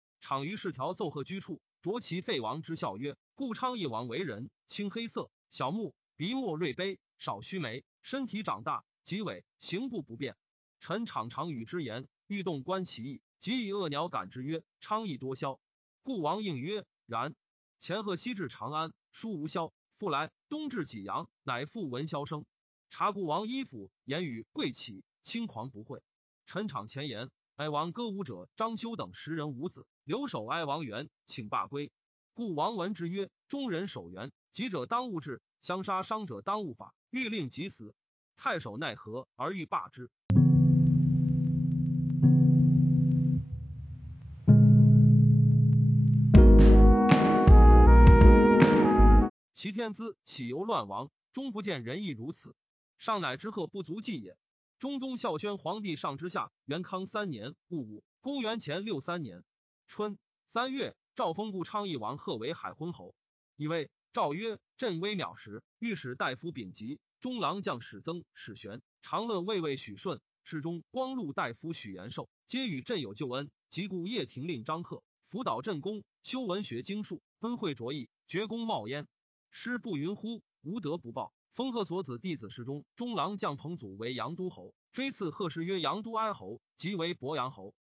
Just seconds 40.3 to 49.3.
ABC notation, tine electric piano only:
X:1
M:4/4
L:1/8
Q:"Swing 16ths" 1/4=80
K:G#m
V:1 name="Tine electric piano"
[C,E,B,]4- [C,E,B,] [C,E,B,] z2 | z3 [A,,=D,G,] z4 | [G,A,B,DFA]3 z2 [G,A,B,DFG]2 z |]